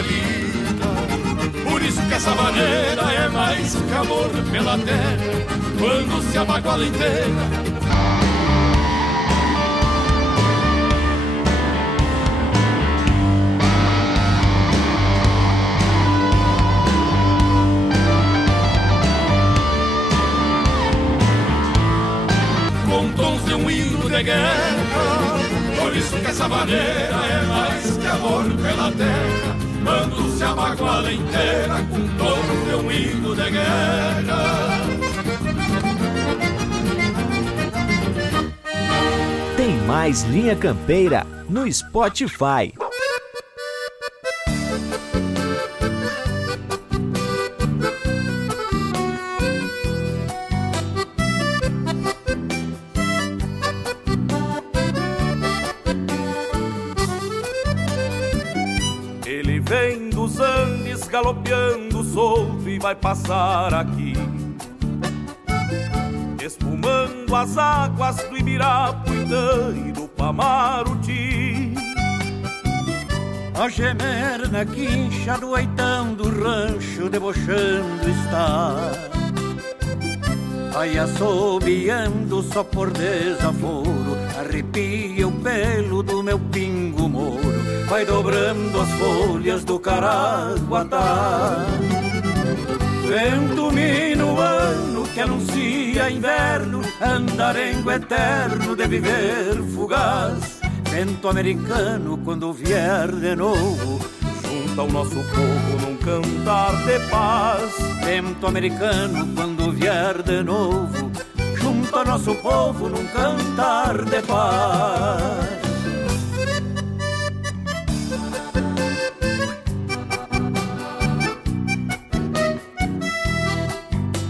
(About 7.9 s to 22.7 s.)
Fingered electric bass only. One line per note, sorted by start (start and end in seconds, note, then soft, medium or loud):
7.93 8.13 G1 medium
8.20 8.40 D2 medium
8.47 8.66 C#2 medium
8.74 9.13 D2 medium
9.28 9.67 D2 medium
9.82 10.02 D2 medium
10.10 10.29 D2 medium
10.37 10.56 A2 medium
10.63 10.83 D2 medium
10.90 11.29 D2 medium
11.45 11.83 D2 medium
11.99 12.18 D2 medium
12.26 12.45 D2 medium
12.53 12.72 A2 medium
12.81 13.09 D2 medium
13.07 13.46 G1 medium
13.61 14.00 G1 medium
14.16 14.35 G1 medium
14.43 14.62 G1 medium
14.69 14.89 D2 medium
14.97 15.16 G1 medium
15.24 15.63 G1 loud
15.76 16.15 G1 medium
16.33 16.52 G1 medium
16.59 16.78 G1 medium
16.84 17.04 D2 medium
17.11 17.31 G1 medium
17.40 17.79 G1 medium
17.93 18.33 G1 medium
18.47 18.67 G1 medium
18.75 18.95 G1 medium
19.02 19.22 D2 medium
19.29 19.56 G1 medium
19.56 19.96 D2 medium
20.12 20.51 D2 loud
20.66 20.85 D2 medium
20.93 21.13 D2 medium
21.21 21.40 A2 medium
21.48 21.67 D2 medium
21.75 22.14 A1 loud
22.30 22.69 A1 medium